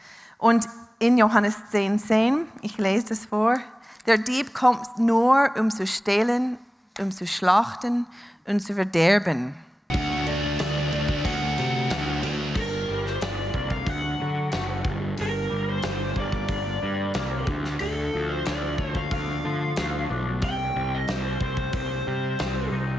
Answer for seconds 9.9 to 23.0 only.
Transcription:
<<
  \new Staff \with { instrumentName = "Lead electric guitar" } { \time 4/4 \key g \minor \tempo 4 = 92 fis''8 d''4. fis''4. r8 | bes'8. c''16 d''8. f''16 fis''4. r8 | bes'8. c''8. d''2 r8 | a'8. c''16 d''8. f''16 f''4. r8 |
g''8. ees''16 c''8 c''8 c''4. r8 | }
  \new Staff \with { instrumentName = "Distorted electric guitar" } { \time 4/4 \key g \minor <d a d' fis'>8 <d a d' fis'>16 <a d' fis'>16 <d a d' fis'>16 <a d' fis'>16 <d a d' fis'>16 <a d' fis'>8 <a d' fis'>16 <d a d' fis'>16 <a d' fis'>16 <d a d' fis'>8 <d a d' fis'>8 | r1 | r1 | r1 |
r1 | }
  \new Staff \with { instrumentName = "Clean electric guitar" } { \clef bass \time 4/4 \key g \minor r1 | g,8 g8 d8 bes8 d8 fis8 a8 g,8 | g,8 g8 d8 bes8 d8 g8 bes8 d8 | d8 f8 d8 a8 d8 f8 a8 d'8 |
c8 g8 c8 c'8 c8 g8 c'8 ees'8 | }
  \new Staff \with { instrumentName = "Picked electric bass" } { \clef bass \time 4/4 \key g \minor d,4 d,8 d,8 d,8 c8 d,8 d,8 | g,,8 g,,8 g,,8 c,8 d,8 d8 fis,,8 g,,8 | g,,8 g,,8 g,,8 g,,8 g,,8 g,8 c,8 d,8 | d,8 d,8 d,8 d,8 d,8 d8 d,8 b,,8 |
c,8 c,8 c,8 c,8 c,8 c8 c,8 c,8 | }
  \new DrumStaff \with { instrumentName = "Drums" } \drummode { \time 4/4 <cymc bd>8 cymc8 <cymc sn>8 cymc16 bd16 <cymc bd>8 cymc8 <cymc sn>8 cymc8 | <cymc bd>8. sn16 <hho sn>8 bd16 bd16 <hho bd>4 <hho sn>8 bd8 | hho4 <hho sn>8 bd16 bd16 <hho bd>4 <hho sn>8 bd16 sn16 | hho4 <hho sn>8 bd16 bd16 <hho bd>4 <hho sn>4 |
<hho bd>4 <hho sn>8 bd16 bd16 <hho bd>4 <hho sn>4 | }
>>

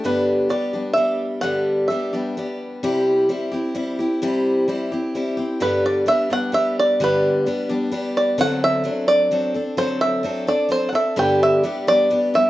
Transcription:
<<
  \new Staff \with { instrumentName = "Five-string banjo" } { \time 3/4 \key g \major \tempo 4 = 130 b'4 d''4 e''4 | fis''4 e''4. r8 | r2. | r2. |
b'8 d''8 e''8 fis''8 e''8 d''8 | b'2 r8 d''8 | fis''8 e''4 d''4. | c''8 e''4 d''8 c''16. fis''32 e''8 |
g''8 e''4 d''4 e''8 | }
  \new Staff \with { instrumentName = "Steel-string acoustic guitar" } { \time 3/4 \key g \major <g, d g b d' g'>4 <g b d' g'>8 <g b d' g'>8 <g b d' g'>4 | <g, d g b d' g'>4 <g b d' g'>8 <g b d' g'>8 <g b d' g'>4 | <c g c' e' g'>4 <g c' e' g'>8 <c' e' g'>8 <g c' e' g'>8 <c' e' g'>8 | <c g c' e' g'>4 <g c' e' g'>8 <c' e' g'>8 <g c' e' g'>8 <c' e' g'>8 |
<g, d g b d' g'>4 <g b d' g'>8 <g b d' g'>8 <g b d' g'>4 | <g, d g b d' g'>4 <g b d' g'>8 <g b d' g'>8 <g b d' g'>4 | <d fis c' d' a'>4 <fis c' d' a'>4 <fis c' d' a'>8 <c' d' a'>8 | <d fis c' d' a'>4 <fis c' d' a'>8 <c' d' a'>8 <fis c' d' a'>8 <c' d' a'>8 |
<g, d g b d' g'>4 <g b d' g'>8 <g b d' g'>8 <g b d' g'>8 <g b d' g'>8 | }
>>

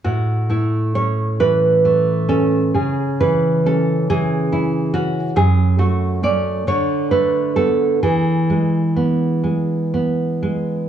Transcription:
\new Staff \with { instrumentName = "Nylon-string guitar" } { \time 6/8 \key a \major \tempo 4. = 44 << { fis'8 e'8 cis''8 b'4 a'8 | gis'8 b'8 a'8 gis'4 fis'8 | gis'8 fis'8 d''8 cis''8 b'8 a'8 | gis'4. r4. | } \\ { a,8 a8 cis'8 e8 a8 cis'8 | cis8 e8 cis'8 e8 e'8 cis'8 | fis,8 a8 <a cis'>8 d8 a8 <a b>8 | e8 gis8 b8 gis8 b8 gis8 | } >> }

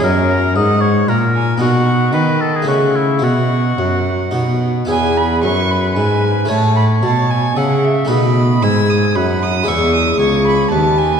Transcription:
<<
  \new Staff \with { instrumentName = "Violin" } { \time 3/4 \key e \major \tempo 4 = 113 cis''8 ais''8 fis''4 ais''8 gis''8 | fis''4 dis''4 e''4 | fis''2~ fis''8 r8 | gis''8 b''8 cis'''8 b''8 gis''4 |
a''8 b''8 a''8 gis''8 fis''8 e''8 | b''4 e'''8 dis'''8 b''8 dis'''8 | cis'''8 dis'''8 cis'''8 b''8 a''8 gis''8 | }
  \new Staff \with { instrumentName = "Oboe" } { \time 3/4 \key e \major ais'4 dis''8 cis''8 ais'4 | fis'4 b'8 a'16 gis'16 fis'8 e'8 | fis'2 r4 | b'2. |
cis''2 e''4 | dis''4 gis''4 fis''4 | e''4 cis''4 b'4 | }
  \new Staff \with { instrumentName = "Harpsichord" } { \time 3/4 \key e \major <cis' e'>2. | <b dis'>2 <a e'>4 | e'2 <dis' fis'>4 | <b e' gis'>2. |
<a e' cis''>2. | <a dis' b'>2. | <gis e' b'>2. | }
  \new Staff \with { instrumentName = "Harpsichord" } { \clef bass \time 3/4 \key e \major fis,4 gis,4 ais,4 | b,4 dis4 cis4 | b,4 fis,4 b,4 | e,4 fis,4 gis,4 |
a,4 b,4 cis4 | b,4 gis,4 fis,4 | e,4 cis,4 dis,4 | }
  \new Staff \with { instrumentName = "Cello" } { \clef bass \time 3/4 \key e \major fis,4 gis,4 ais,4 | b,4 dis4 cis4 | b,4 fis,4 b,4 | e,4 fis,4 gis,4 |
a,4 b,4 cis4 | b,4 gis,4 fis,4 | e,4 cis,4 dis,4 | }
>>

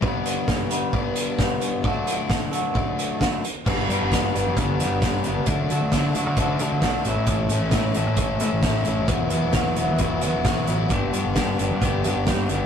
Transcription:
<<
  \new Staff \with { instrumentName = "Clean electric guitar" } { \time 4/4 \key g \lydian \tempo 4 = 132 <g b d' b'>4. <g b d' b'>4. <g b d' b'>4 | <d d' fis' a'>4. <d d' fis' a'>4. <d d' fis' a'>8 r8 | <g b d' b'>8 <g b d' b'>8 <g b d' b'>8 <g b d' b'>8 <g b d' b'>8 <g b d' b'>8 <g b d' b'>8 <g b d' b'>8 | <d d' fis' a'>8 <d d' fis' a'>8 <d d' fis' a'>8 <d d' fis' a'>8 <d d' fis' a'>8 <d d' fis' a'>8 <d d' fis' a'>8 <a, a cis' e' a'>8 |
<a, a cis' e' a'>8 <a, a cis' e' a'>8 <a, a cis' e' a'>8 <a, a cis' e' a'>8 <a, a cis' e' a'>8 <a, a cis' e' a'>8 <a, a cis' e' a'>8 <a, a cis' e' a'>8 | <e, e fis b e' fis'>8 <e, e fis b e' fis'>8 <e, e fis b e' fis'>8 <e, e fis b e' fis'>8 <e, e fis b e' fis'>8 <e, e fis b e' fis'>8 <e, e fis b e' fis'>8 <e, e fis b e' fis'>8 | <g, d g b d' g'>8 <g, d g b d' g'>8 <g, d g b d' g'>8 <g, d g b d' g'>8 <g, d g b d' g'>8 <g, d g b d' g'>8 <g, d g b d' g'>8 <g, d g b d' g'>8 | }
  \new Staff \with { instrumentName = "Overdriven electric guitar" } { \clef bass \time 4/4 \key g \lydian <g, d g b d'>2 <g, d g b d'>2 | <d fis a d'>2 <d fis a d'>4. r8 | <g, d g b d'>8 <g, d g b d'>8 <g, d g b d'>8 <g, d g b d'>8 <g, d g b d'>8 <g, d g b d'>8 <g, d g b d'>8 <g, d g b d'>8 | <d fis a d'>8 <d fis a d'>8 <d fis a d'>8 <d fis a d'>8 <d fis a d'>8 <d fis a d'>8 <d fis a d'>8 <a, e a cis' e'>8 |
<a, e a cis' e'>8 <a, e a cis' e'>8 <a, e a cis' e'>8 <a, e a cis' e'>8 <a, e a cis' e'>8 <a, e a cis' e'>8 <a, e a cis' e'>8 <a, e a cis' e'>8 | <e fis b e'>8 <e fis b e'>8 <e fis b e'>8 <e fis b e'>8 <e fis b e'>8 <e fis b e'>8 <e fis b e'>8 <e fis b e'>8 | <g, d g b d'>8 <g, d g b d'>8 <g, d g b d'>8 <g, d g b d'>8 <g, d g b d'>8 <g, d g b d'>8 <g, d g b d'>8 <g, d g b d'>8 | }
  \new Staff \with { instrumentName = "Picked electric bass" } { \clef bass \time 4/4 \key g \lydian r1 | r1 | g,,8 g,16 g,,16 g,8 g,,16 g,16 g,,8 g,16 g,,16 g,8 g,,16 cis,16 | d,8 d16 d,16 d8 d,16 d16 d,8 d16 d,16 b,,8 a,,16 a,16 |
a,,8 a,16 a,,16 a,8 a,,16 a,16 a,,8 a,16 a,,16 a,8 a,,16 f,,16 | e,,8 e,16 e,,16 e,8 e,,16 e,16 e,,8 e,16 e,,16 b,,8 a,,8 | g,,8 g,16 g,,16 g,8 g,,16 g,16 g,,8 g,16 g,,16 g,8 g,,16 cis,16 | }
  \new DrumStaff \with { instrumentName = "Drums" } \drummode { \time 4/4 bd8 hh8 <bd sn>8 hh8 bd8 hh8 <bd sn>8 hh8 | bd8 hh8 <bd sn>8 hh8 bd8 hh8 <bd sn>8 hh8 | <cymc bd>8 hh8 <hh bd sn>8 hh8 <hh bd>8 hh8 <hh bd sn>8 hh8 | <hh bd>8 hh8 <hh bd sn>8 hh8 <hh bd>8 hh8 <hh bd sn>8 hh8 |
<hh bd>8 hh8 <hh bd sn>8 hh8 <hh bd>8 hh8 <hh bd sn>8 hh8 | <hh bd>8 hh8 <hh bd sn>8 hh8 <hh bd>8 hh8 <hh bd sn>8 hh8 | <hh bd>8 hh8 <hh bd sn>8 hh8 <hh bd>8 hh8 <hh bd sn>8 hh8 | }
>>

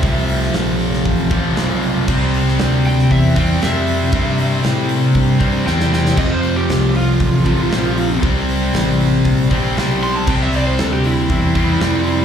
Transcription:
<<
  \new Staff \with { instrumentName = "Electric slide guitar" } { \time 4/4 \key c \mixolydian \tempo 4 = 117 e''4 r2. | r4. g''8 e''8 g''8 e''4~ | e''4 r2 g''8 g''8 | ees''16 c''8 g'8. f'2~ f'8 |
r2. r8 c'''16 a''16 | g''16 e''16 d''16 c''16 a'16 g'16 e'8 e'2 | }
  \new Staff \with { instrumentName = "Distorted electric guitar" } { \clef bass \time 4/4 \key c \mixolydian <f, c f>2~ <f, c f>8 <f, c f>8 <f, c f>4 | <c g c'>2~ <c g c'>8 <c g c'>8 <c g c'>4 | <c g c'>2~ <c g c'>8 <c g c'>8 <c g c'>4 | <f, c f>2~ <f, c f>8 <f, c f>8 <f, c f>4 |
<c g c'>2~ <c g c'>8 <c g c'>8 <c g c'>4 | <c g c'>2~ <c g c'>8 <c g c'>8 <c g c'>4 | }
  \new Staff \with { instrumentName = "Fingered electric bass" } { \clef bass \time 4/4 \key c \mixolydian c,4 bes,,4 a,,4 b,,4 | c,4 d,4 e,4 f,4 | g,4 a,4 g,4 e,4 | f,4 c,4 a,,4 bes,,4 |
c,4 a,,4 bes,,4 b,,4 | c,4 d,4 e,4 f,4 | }
  \new DrumStaff \with { instrumentName = "Drums" } \drummode { \time 4/4 <hho bd>8 hho16 sn16 <hho sn>8 hho16 sn16 <hho bd>8 <hho bd>8 <hho sn>8 hho8 | <cymc bd>8 hho16 sn16 <hho sn>8 hho16 sn16 <hho bd>8 <hho bd>8 <hho sn>8 hho8 | <hho bd>8 hho8 <hho sn>8 hho8 <hho bd>8 <hho bd>8 sn16 sn16 sn16 sn16 | <cymc bd>8 hho8 <hho sn>8 hho8 <hho bd>8 <hho bd>8 <hho sn>8 hho8 |
<hho bd>8 hho8 <hho sn>8 hho8 <hho bd>8 <hho bd>8 <hho sn>8 hho8 | <cymc bd>8 hho8 <hho sn>8 hho8 <hho bd>8 <hho bd>8 <hho sn>8 hho8 | }
>>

